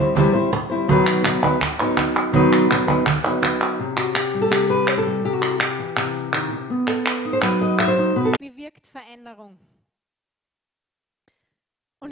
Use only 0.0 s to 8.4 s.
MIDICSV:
0, 0, Header, 1, 5, 480
1, 0, Start_track
1, 0, Tempo, 363196
1, 1172, Time_signature, 4, 2, 24, 8
1, 11062, End_track
2, 0, Start_track
2, 0, Title_t, "Nylon-string guitar"
2, 0, Program_c, 0, 24
2, 0, Note_on_c, 0, 64, 50
2, 0, Note_on_c, 0, 72, 56
2, 3, Note_on_c, 0, 60, 55
2, 10, Note_on_c, 0, 55, 46
2, 200, Note_off_c, 0, 55, 0
2, 200, Note_on_c, 0, 48, 83
2, 210, Note_off_c, 0, 72, 0
2, 210, Note_on_c, 0, 52, 74
2, 211, Note_off_c, 0, 60, 0
2, 215, Note_off_c, 0, 64, 0
2, 216, Note_on_c, 0, 55, 85
2, 227, Note_on_c, 0, 60, 78
2, 229, Note_on_c, 0, 64, 85
2, 232, Note_on_c, 0, 72, 86
2, 424, Note_off_c, 0, 72, 0
2, 436, Note_off_c, 0, 64, 0
2, 438, Note_off_c, 0, 48, 0
2, 439, Note_on_c, 0, 72, 62
2, 443, Note_off_c, 0, 52, 0
2, 446, Note_off_c, 0, 55, 0
2, 451, Note_off_c, 0, 60, 0
2, 451, Note_on_c, 0, 64, 55
2, 465, Note_on_c, 0, 55, 49
2, 466, Note_on_c, 0, 60, 57
2, 677, Note_off_c, 0, 72, 0
2, 679, Note_off_c, 0, 55, 0
2, 679, Note_off_c, 0, 60, 0
2, 683, Note_off_c, 0, 64, 0
2, 920, Note_on_c, 0, 72, 59
2, 941, Note_on_c, 0, 64, 59
2, 946, Note_on_c, 0, 60, 50
2, 960, Note_on_c, 0, 55, 43
2, 1156, Note_off_c, 0, 72, 0
2, 1165, Note_on_c, 0, 47, 83
2, 1166, Note_off_c, 0, 64, 0
2, 1169, Note_off_c, 0, 60, 0
2, 1175, Note_on_c, 0, 51, 84
2, 1176, Note_off_c, 0, 55, 0
2, 1183, Note_on_c, 0, 54, 89
2, 1183, Note_on_c, 0, 59, 82
2, 1190, Note_on_c, 0, 63, 87
2, 1198, Note_on_c, 0, 71, 90
2, 1627, Note_off_c, 0, 54, 0
2, 1637, Note_off_c, 0, 47, 0
2, 1639, Note_off_c, 0, 59, 0
2, 1642, Note_off_c, 0, 51, 0
2, 1643, Note_on_c, 0, 54, 59
2, 1649, Note_off_c, 0, 63, 0
2, 1653, Note_off_c, 0, 71, 0
2, 1655, Note_on_c, 0, 59, 50
2, 1669, Note_on_c, 0, 63, 56
2, 1680, Note_on_c, 0, 71, 53
2, 1876, Note_off_c, 0, 54, 0
2, 1878, Note_off_c, 0, 71, 0
2, 1882, Note_off_c, 0, 59, 0
2, 1889, Note_off_c, 0, 63, 0
2, 1894, Note_on_c, 0, 71, 61
2, 1905, Note_on_c, 0, 63, 59
2, 1912, Note_on_c, 0, 59, 50
2, 1919, Note_on_c, 0, 54, 43
2, 2111, Note_off_c, 0, 54, 0
2, 2111, Note_off_c, 0, 63, 0
2, 2113, Note_off_c, 0, 59, 0
2, 2121, Note_off_c, 0, 71, 0
2, 2371, Note_on_c, 0, 71, 58
2, 2388, Note_on_c, 0, 63, 62
2, 2400, Note_on_c, 0, 59, 52
2, 2412, Note_on_c, 0, 54, 55
2, 3074, Note_off_c, 0, 54, 0
2, 3074, Note_on_c, 0, 47, 83
2, 3077, Note_off_c, 0, 71, 0
2, 3079, Note_off_c, 0, 59, 0
2, 3085, Note_off_c, 0, 63, 0
2, 3085, Note_on_c, 0, 51, 81
2, 3090, Note_on_c, 0, 54, 88
2, 3095, Note_on_c, 0, 59, 80
2, 3102, Note_on_c, 0, 63, 91
2, 3110, Note_on_c, 0, 71, 89
2, 3539, Note_off_c, 0, 54, 0
2, 3548, Note_off_c, 0, 47, 0
2, 3552, Note_off_c, 0, 59, 0
2, 3554, Note_off_c, 0, 51, 0
2, 3555, Note_on_c, 0, 54, 50
2, 3562, Note_off_c, 0, 63, 0
2, 3566, Note_off_c, 0, 71, 0
2, 3568, Note_on_c, 0, 59, 54
2, 3577, Note_on_c, 0, 63, 56
2, 3589, Note_on_c, 0, 71, 60
2, 3779, Note_off_c, 0, 71, 0
2, 3789, Note_off_c, 0, 54, 0
2, 3795, Note_off_c, 0, 59, 0
2, 3795, Note_on_c, 0, 71, 63
2, 3797, Note_off_c, 0, 63, 0
2, 3813, Note_on_c, 0, 63, 52
2, 3824, Note_on_c, 0, 59, 55
2, 3829, Note_on_c, 0, 54, 47
2, 4029, Note_off_c, 0, 71, 0
2, 4034, Note_off_c, 0, 54, 0
2, 4035, Note_off_c, 0, 59, 0
2, 4037, Note_off_c, 0, 63, 0
2, 4280, Note_on_c, 0, 71, 59
2, 4298, Note_on_c, 0, 63, 53
2, 4308, Note_on_c, 0, 59, 57
2, 4312, Note_on_c, 0, 54, 54
2, 4991, Note_off_c, 0, 71, 0
2, 4999, Note_off_c, 0, 63, 0
2, 5005, Note_off_c, 0, 59, 0
2, 5007, Note_off_c, 0, 54, 0
2, 5017, Note_on_c, 0, 48, 68
2, 5248, Note_on_c, 0, 66, 81
2, 5473, Note_off_c, 0, 66, 0
2, 5478, Note_on_c, 0, 67, 80
2, 5739, Note_on_c, 0, 55, 54
2, 5835, Note_on_c, 0, 69, 94
2, 5942, Note_off_c, 0, 67, 0
2, 5951, Note_off_c, 0, 48, 0
2, 5956, Note_on_c, 0, 48, 63
2, 5963, Note_on_c, 0, 67, 91
2, 6199, Note_off_c, 0, 69, 0
2, 6211, Note_on_c, 0, 71, 84
2, 6454, Note_off_c, 0, 71, 0
2, 6454, Note_on_c, 0, 72, 105
2, 6568, Note_off_c, 0, 72, 0
2, 6578, Note_on_c, 0, 69, 97
2, 6681, Note_off_c, 0, 67, 0
2, 6684, Note_off_c, 0, 55, 0
2, 6700, Note_on_c, 0, 55, 62
2, 6893, Note_off_c, 0, 48, 0
2, 6903, Note_off_c, 0, 55, 0
2, 6932, Note_on_c, 0, 48, 75
2, 6940, Note_on_c, 0, 67, 92
2, 7045, Note_off_c, 0, 67, 0
2, 7045, Note_on_c, 0, 66, 91
2, 7177, Note_on_c, 0, 64, 43
2, 7391, Note_off_c, 0, 66, 0
2, 7396, Note_on_c, 0, 67, 69
2, 7413, Note_off_c, 0, 69, 0
2, 7646, Note_on_c, 0, 52, 52
2, 7650, Note_off_c, 0, 48, 0
2, 7886, Note_on_c, 0, 48, 56
2, 8364, Note_off_c, 0, 52, 0
2, 8364, Note_off_c, 0, 67, 0
2, 8369, Note_on_c, 0, 51, 69
2, 8601, Note_off_c, 0, 48, 0
2, 8610, Note_off_c, 0, 51, 0
2, 8617, Note_on_c, 0, 48, 55
2, 8827, Note_off_c, 0, 64, 0
2, 8854, Note_off_c, 0, 48, 0
2, 8855, Note_on_c, 0, 59, 69
2, 9086, Note_on_c, 0, 69, 83
2, 9328, Note_on_c, 0, 71, 79
2, 9585, Note_on_c, 0, 63, 48
2, 9682, Note_off_c, 0, 71, 0
2, 9687, Note_on_c, 0, 72, 96
2, 9809, Note_off_c, 0, 72, 0
2, 9811, Note_off_c, 0, 69, 0
2, 9813, Note_on_c, 0, 54, 59
2, 9815, Note_on_c, 0, 71, 100
2, 10064, Note_on_c, 0, 75, 98
2, 10296, Note_off_c, 0, 75, 0
2, 10301, Note_on_c, 0, 76, 116
2, 10408, Note_off_c, 0, 71, 0
2, 10413, Note_on_c, 0, 72, 94
2, 10419, Note_off_c, 0, 76, 0
2, 10533, Note_off_c, 0, 63, 0
2, 10549, Note_on_c, 0, 63, 62
2, 10749, Note_off_c, 0, 54, 0
2, 10751, Note_off_c, 0, 59, 0
2, 10755, Note_off_c, 0, 63, 0
2, 10776, Note_off_c, 0, 72, 0
2, 10780, Note_on_c, 0, 47, 69
2, 10786, Note_on_c, 0, 71, 89
2, 10904, Note_on_c, 0, 69, 96
2, 11062, Note_off_c, 0, 47, 0
2, 11062, Note_off_c, 0, 69, 0
2, 11062, Note_off_c, 0, 71, 0
2, 11062, End_track
3, 0, Start_track
3, 0, Title_t, "Cajon"
3, 219, Note_on_c, 9, 36, 109
3, 352, Note_off_c, 9, 36, 0
3, 698, Note_on_c, 9, 38, 111
3, 831, Note_off_c, 9, 38, 0
3, 941, Note_on_c, 9, 38, 32
3, 1073, Note_off_c, 9, 38, 0
3, 1177, Note_on_c, 9, 36, 105
3, 1309, Note_off_c, 9, 36, 0
3, 1661, Note_on_c, 9, 38, 99
3, 1793, Note_off_c, 9, 38, 0
3, 1897, Note_on_c, 9, 36, 75
3, 2029, Note_off_c, 9, 36, 0
3, 2133, Note_on_c, 9, 36, 104
3, 2133, Note_on_c, 9, 38, 33
3, 2265, Note_off_c, 9, 36, 0
3, 2265, Note_off_c, 9, 38, 0
3, 2377, Note_on_c, 9, 38, 27
3, 2509, Note_off_c, 9, 38, 0
3, 2608, Note_on_c, 9, 36, 63
3, 2608, Note_on_c, 9, 38, 102
3, 2740, Note_off_c, 9, 36, 0
3, 2740, Note_off_c, 9, 38, 0
3, 2859, Note_on_c, 9, 38, 28
3, 2992, Note_off_c, 9, 38, 0
3, 3088, Note_on_c, 9, 36, 101
3, 3220, Note_off_c, 9, 36, 0
3, 3577, Note_on_c, 9, 38, 102
3, 3709, Note_off_c, 9, 38, 0
3, 3812, Note_on_c, 9, 36, 77
3, 3944, Note_off_c, 9, 36, 0
3, 4053, Note_on_c, 9, 36, 111
3, 4185, Note_off_c, 9, 36, 0
3, 4303, Note_on_c, 9, 38, 29
3, 4435, Note_off_c, 9, 38, 0
3, 4529, Note_on_c, 9, 38, 102
3, 4661, Note_off_c, 9, 38, 0
3, 4778, Note_on_c, 9, 38, 30
3, 4910, Note_off_c, 9, 38, 0
3, 11062, End_track
4, 0, Start_track
4, 0, Title_t, "Muted nylon-string guitar strokes"
4, 690, Note_on_c, 9, 29, 75
4, 822, Note_off_c, 9, 29, 0
4, 2120, Note_on_c, 9, 29, 63
4, 2252, Note_off_c, 9, 29, 0
4, 4037, Note_on_c, 9, 29, 66
4, 4169, Note_off_c, 9, 29, 0
4, 11062, End_track
5, 0, Start_track
5, 0, Title_t, "Drums"
5, 1411, Note_on_c, 9, 39, 85
5, 1543, Note_off_c, 9, 39, 0
5, 1650, Note_on_c, 9, 39, 91
5, 1782, Note_off_c, 9, 39, 0
5, 1894, Note_on_c, 9, 39, 45
5, 2026, Note_off_c, 9, 39, 0
5, 2132, Note_on_c, 9, 39, 90
5, 2264, Note_off_c, 9, 39, 0
5, 2611, Note_on_c, 9, 39, 81
5, 2743, Note_off_c, 9, 39, 0
5, 2855, Note_on_c, 9, 39, 56
5, 2987, Note_off_c, 9, 39, 0
5, 3337, Note_on_c, 9, 39, 75
5, 3469, Note_off_c, 9, 39, 0
5, 3579, Note_on_c, 9, 39, 87
5, 3711, Note_off_c, 9, 39, 0
5, 3815, Note_on_c, 9, 39, 49
5, 3948, Note_off_c, 9, 39, 0
5, 4050, Note_on_c, 9, 39, 99
5, 4182, Note_off_c, 9, 39, 0
5, 4292, Note_on_c, 9, 39, 44
5, 4425, Note_off_c, 9, 39, 0
5, 4535, Note_on_c, 9, 39, 90
5, 4667, Note_off_c, 9, 39, 0
5, 5248, Note_on_c, 9, 39, 81
5, 5381, Note_off_c, 9, 39, 0
5, 5492, Note_on_c, 9, 39, 83
5, 5624, Note_off_c, 9, 39, 0
5, 5975, Note_on_c, 9, 39, 89
5, 6107, Note_off_c, 9, 39, 0
5, 6442, Note_on_c, 9, 39, 82
5, 6574, Note_off_c, 9, 39, 0
5, 7167, Note_on_c, 9, 39, 77
5, 7299, Note_off_c, 9, 39, 0
5, 7405, Note_on_c, 9, 39, 94
5, 7537, Note_off_c, 9, 39, 0
5, 7889, Note_on_c, 9, 39, 87
5, 8021, Note_off_c, 9, 39, 0
5, 8365, Note_on_c, 9, 39, 84
5, 8497, Note_off_c, 9, 39, 0
5, 9084, Note_on_c, 9, 39, 76
5, 9216, Note_off_c, 9, 39, 0
5, 9327, Note_on_c, 9, 39, 83
5, 9459, Note_off_c, 9, 39, 0
5, 9806, Note_on_c, 9, 39, 82
5, 9938, Note_off_c, 9, 39, 0
5, 10291, Note_on_c, 9, 39, 79
5, 10423, Note_off_c, 9, 39, 0
5, 11020, Note_on_c, 9, 39, 72
5, 11062, Note_off_c, 9, 39, 0
5, 11062, End_track
0, 0, End_of_file